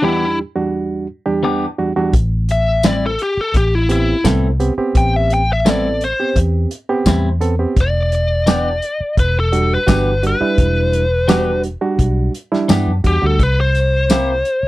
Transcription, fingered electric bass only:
2.13 3.16 A1 medium
3.37 muted fingered electric bass stroke soft
3.54 4.13 A1 medium
4.24 4.69 C2 medium
4.78 muted fingered electric bass stroke soft
4.95 6.12 A1 medium
6.36 6.65 E2 medium
7.06 7.65 E2 medium
7.76 8.79 E1 loud
9.00 muted fingered electric bass stroke soft
9.17 9.76 E1 medium
9.88 10.32 G1 medium
10.41 muted fingered electric bass stroke soft
10.58 11.75 E1 medium
11.98 12.28 B1 medium
12.70 12.86 G2 medium
12.87 13.03 F#2 medium
13.04 13.21 E2 medium
13.23 13.38 D2 medium
13.39 14.42 C2 medium
14.63 muted fingered electric bass stroke soft

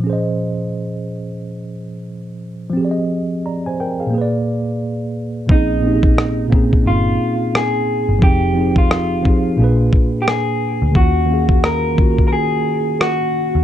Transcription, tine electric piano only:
0.00 2.70 A#2 medium
0.00 2.68 F3 medium
0.00 2.73 C#4 medium
0.07 2.74 G#4 medium
0.07 2.76 C5 medium
0.13 2.77 D#5 medium
2.70 4.07 F3 medium
2.70 4.09 C4 medium
2.77 3.44 G4 medium
2.77 3.46 G#4 medium
2.85 2.89 D5 medium
2.91 3.51 D#5 medium
3.46 3.65 D5 soft
3.46 3.65 A#5 medium
3.66 3.79 C5 soft
3.66 3.79 G#5 medium
3.80 3.99 A#4 medium
3.80 3.99 G5 medium
4.00 4.13 G#4 medium
4.00 4.32 F5 medium
4.06 5.43 A#2 medium
4.06 5.46 A#3 medium
4.14 5.47 G#4 medium
4.18 5.49 B4 medium
4.18 5.51 D5 medium
5.46 5.79 A#2 medium
5.46 5.80 A#3 medium
5.46 5.80 C4 medium
5.51 5.81 C#4 medium
5.51 5.82 D#4 medium
5.51 5.82 G#4 medium
5.81 6.44 A#2 medium
5.81 6.44 A#3 medium
5.81 6.45 C4 medium
5.85 6.46 C#4 medium
5.85 6.47 D#4 medium
5.85 5.94 G4 medium
5.95 6.51 G#4 medium
6.48 7.72 A#2 medium
6.48 7.73 A#3 medium
6.48 7.74 C4 medium
6.53 7.75 C#4 medium
6.53 7.76 D#4 medium
6.53 7.76 G#4 medium
8.19 8.51 F3 medium
8.19 8.52 C4 medium
8.23 8.53 D#4 medium
8.23 8.54 G4 medium
8.23 8.55 G#4 medium
8.53 9.16 F3 medium
8.53 9.17 C4 medium
8.53 9.18 D#4 medium
8.59 9.19 G4 medium
8.59 9.20 G#4 medium
9.22 9.57 F3 medium
9.22 9.58 C4 medium
9.22 9.59 D#4 medium
9.28 9.60 G4 medium
9.28 9.61 G#4 medium
9.56 10.80 A#2 medium
9.56 10.81 A#3 medium
9.56 10.82 D4 medium
9.62 10.83 G#4 medium
9.62 10.84 B4 medium
10.92 11.24 D#3 medium
10.92 11.25 A#3 medium
10.92 11.26 C#4 medium
10.98 11.27 F4 medium
10.98 11.28 F#4 medium
11.26 11.89 D#3 medium
11.26 11.90 A#3 medium
11.26 11.91 C#4 medium
11.32 11.93 G#4 medium
11.32 11.92 F5 medium
11.95 13.18 D#3 medium
11.95 13.19 A#3 medium
11.99 13.20 C#4 medium
11.99 13.21 F4 medium
11.99 13.22 F#4 medium

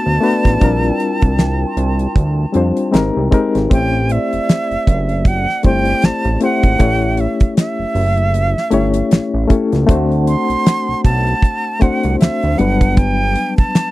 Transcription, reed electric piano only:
0.00 0.16 A3 medium
0.00 0.17 B3 medium
0.00 0.17 D4 medium
0.00 0.18 F#4 medium
0.00 0.18 B4 medium
0.20 0.58 A3 medium
0.20 0.58 B3 medium
0.20 0.58 D4 medium
0.20 0.59 F#4 medium
0.20 0.59 B4 medium
0.60 2.04 G3 medium
0.60 2.04 C4 medium
0.60 2.04 D4 medium
0.60 2.05 F4 medium
0.60 2.05 A#4 loud
2.53 2.93 G3 medium
2.53 2.91 C4 medium
2.53 2.94 D4 medium
2.53 2.94 F4 medium
2.53 2.95 C5 medium
2.91 3.28 G#3 medium
2.91 3.29 C4 medium
2.91 3.29 D#4 medium
2.91 3.30 G4 medium
2.91 3.30 A#4 loud
2.91 3.67 A#5 medium
3.31 3.67 G#3 medium
3.31 3.68 C4 medium
3.31 3.68 D#4 medium
3.31 3.68 G4 medium
3.31 3.69 A#4 medium
3.69 5.13 A3 medium
3.69 5.13 C4 medium
3.69 5.14 E4 medium
3.69 5.14 G4 medium
3.69 5.14 C5 medium
5.63 6.35 A3 medium
5.63 6.35 C4 medium
5.63 6.36 E4 medium
5.63 6.36 G4 medium
5.63 6.36 C5 medium
6.40 6.76 A3 medium
6.40 6.77 C4 medium
6.40 6.77 E4 medium
6.40 6.78 G4 medium
6.40 6.78 C5 medium
6.79 8.22 A3 medium
6.79 8.22 C#4 medium
6.79 8.22 E4 medium
6.79 8.23 G4 medium
6.79 8.23 C#5 medium
8.71 9.43 A3 medium
8.71 9.43 C#4 medium
8.71 9.44 E4 medium
8.71 9.44 G4 medium
8.71 9.45 C#5 loud
9.48 9.85 A3 medium
9.48 9.85 C#4 medium
9.48 9.85 E4 medium
9.48 9.86 G4 medium
9.48 9.86 A4 medium
9.86 11.30 A3 medium
9.86 11.30 C4 medium
9.86 11.31 D4 medium
9.86 11.32 F#4 medium
9.86 11.32 C5 loud
11.80 12.52 A3 medium
11.80 12.53 C4 medium
11.80 12.53 D4 medium
11.80 12.53 F#4 medium
11.80 12.54 C5 medium
12.57 13.92 F#3 medium
12.57 13.92 G3 medium
12.57 13.92 B3 medium
12.57 13.92 D4 medium
12.57 13.92 B4 medium

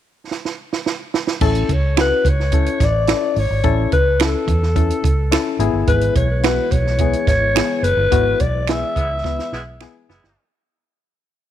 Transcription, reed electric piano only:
1.41 1.72 C#4 medium
1.41 1.72 E4 medium
1.41 1.72 A4 medium
1.97 2.28 C#4 medium
1.97 2.28 E4 medium
1.97 2.28 F#4 medium
2.53 2.84 C#4 medium
2.53 2.84 E4 medium
2.53 2.84 A4 medium
3.08 3.39 C#4 medium
3.08 3.39 E4 medium
3.08 3.39 A4 medium
3.64 3.95 C#4 medium
3.64 3.95 E4 medium
3.64 3.95 A4 medium
4.20 4.51 C#4 medium
4.20 4.51 E4 medium
4.20 4.51 A4 medium
4.75 5.06 C#4 medium
4.75 5.07 E4 medium
4.75 5.07 A4 medium
5.31 5.60 C#4 medium
5.31 5.59 E4 medium
5.31 5.60 A4 medium
5.60 6.27 B3 medium
5.60 6.27 E4 medium
5.60 6.27 G#4 medium
6.43 6.74 B3 medium
6.43 6.75 E4 medium
6.43 6.75 F#4 medium
7.00 7.31 B3 medium
7.00 7.31 E4 medium
7.00 7.31 G#4 medium
7.55 7.87 B3 medium
7.55 7.87 E4 medium
7.55 7.87 G#4 medium
8.12 8.43 B3 medium
8.12 8.43 E4 medium
8.12 8.43 F#4 medium
8.69 9.00 B3 medium
8.69 9.00 E4 medium
8.69 9.00 G#4 medium
9.25 9.56 B3 medium
9.25 9.56 E4 medium
9.25 9.56 B4 medium
9.81 10.12 B3 medium
9.81 10.12 E4 medium
9.81 10.12 G#4 medium

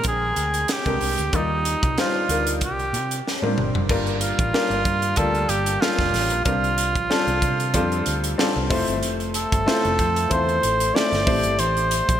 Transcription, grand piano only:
0.00 0.86 G#3 medium
0.00 0.86 C4 medium
0.00 0.86 D4 medium
0.00 0.87 G4 medium
0.00 0.87 A#4 medium
0.00 1.34 C5 loud
0.00 0.41 G5 medium
0.86 1.15 G#3 medium
0.86 1.15 C4 medium
0.86 1.15 D4 medium
0.86 1.15 G4 medium
0.86 1.15 A#4 medium
1.33 1.72 G3 medium
1.33 1.72 D#4 medium
1.33 1.73 F4 medium
1.33 1.73 A#4 medium
1.33 1.72 D5 medium
1.98 2.18 G3 medium
1.98 2.18 D4 medium
1.98 2.18 D#4 medium
1.98 2.18 F4 medium
1.98 2.19 C5 medium
2.30 2.62 G3 medium
2.30 2.62 D4 medium
2.30 2.62 D#4 medium
2.30 2.62 F4 medium
2.30 2.62 A#4 medium
3.42 3.71 G3 medium
3.42 3.71 C4 medium
3.42 3.72 D4 medium
3.42 3.72 F4 medium
3.42 3.72 A#4 medium
3.89 4.29 G3 loud
3.89 4.29 A#3 medium
3.89 4.29 D4 medium
3.89 4.29 F4 medium
3.89 4.29 A#4 loud
4.54 4.93 G3 loud
4.54 4.93 A#3 medium
4.54 4.93 D4 medium
4.54 4.93 F4 medium
4.54 4.93 A#4 loud
5.17 5.57 G3 medium
5.17 5.57 A#3 medium
5.17 5.57 D4 medium
5.17 5.57 F4 medium
5.17 5.57 G4 medium
5.81 6.21 G3 medium
5.81 6.21 A#3 medium
5.81 6.21 D4 medium
5.81 6.21 F4 medium
5.81 6.22 A4 medium
6.45 6.85 G3 medium
6.45 6.85 C4 medium
6.45 6.85 D4 medium
6.45 6.85 F4 medium
6.45 6.85 A#4 medium
7.10 7.49 G3 medium
7.10 7.49 C4 medium
7.10 7.50 D4 medium
7.10 7.50 F4 medium
7.10 7.50 A4 loud
7.74 8.13 G3 medium
7.74 8.14 C4 medium
7.74 8.14 D4 medium
7.74 8.14 F4 medium
7.74 8.14 A4 loud
8.38 8.70 G3 medium
8.38 8.69 C4 medium
8.38 8.71 D4 medium
8.38 8.70 F4 medium
8.38 8.71 A4 medium
8.70 9.48 A3 loud
8.70 9.49 C4 medium
8.70 9.49 E4 medium
8.70 9.49 F4 medium
8.70 9.49 C5 loud
9.66 10.06 A3 loud
9.66 10.06 C4 medium
9.66 10.06 E4 medium
9.66 10.06 F4 medium
9.66 10.07 C5 loud
10.30 10.70 A3 medium
10.30 10.70 C4 medium
10.30 10.70 E4 medium
10.30 10.70 F4 medium
10.30 10.70 C5 loud
10.94 11.24 A3 medium
10.94 11.25 C4 medium
10.94 11.25 E4 medium
10.94 11.27 F4 medium
10.94 11.25 C5 medium
11.26 12.04 A3 medium
11.26 12.05 C4 medium
11.26 12.05 E4 medium
11.26 12.05 G4 medium
11.26 12.05 C5 medium

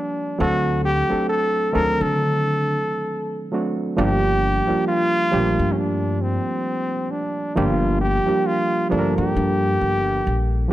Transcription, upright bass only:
0.40 1.01 D2 loud
1.12 muted upright bass stroke soft
1.75 1.97 D2 medium
2.01 2.78 D3 loud
3.98 4.59 G1 loud
4.70 muted upright bass stroke soft
5.33 5.55 A#1 medium
5.59 6.36 G2 loud
7.57 8.18 G1 loud
8.29 muted upright bass stroke soft
8.92 9.14 G1 medium
9.18 9.33 G2 loud
9.36 9.74 G2 loud
9.81 10.19 G1 loud
10.27 10.64 A#1 loud

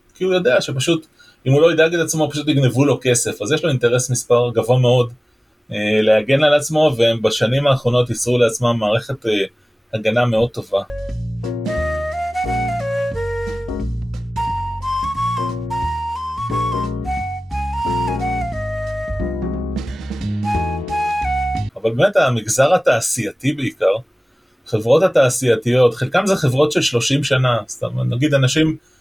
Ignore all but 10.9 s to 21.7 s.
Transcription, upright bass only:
10.90 11.06 F#1 medium
11.09 11.73 A#1 medium
11.76 12.41 D#2 medium
12.44 13.08 A#1 medium
13.11 13.76 F#1 medium
13.80 14.44 A#1 medium
14.47 14.99 F#1 medium
15.03 15.14 D2 medium
15.15 15.79 A#1 medium
15.82 16.34 D#2 medium
16.38 16.49 A#2 medium
16.50 17.02 A#1 medium
17.05 17.16 C#2 medium
17.17 17.49 F#1 medium
17.51 17.82 C#2 medium
17.85 18.49 A#1 medium
18.52 19.04 G#1 medium
19.08 19.19 G1 medium
19.20 19.84 C2 medium
19.87 20.20 C#2 medium
20.21 20.53 G#2 medium
20.54 20.87 E2 medium
20.88 21.21 D#2 medium
21.21 21.55 C#2 medium
21.55 21.69 G#1 loud

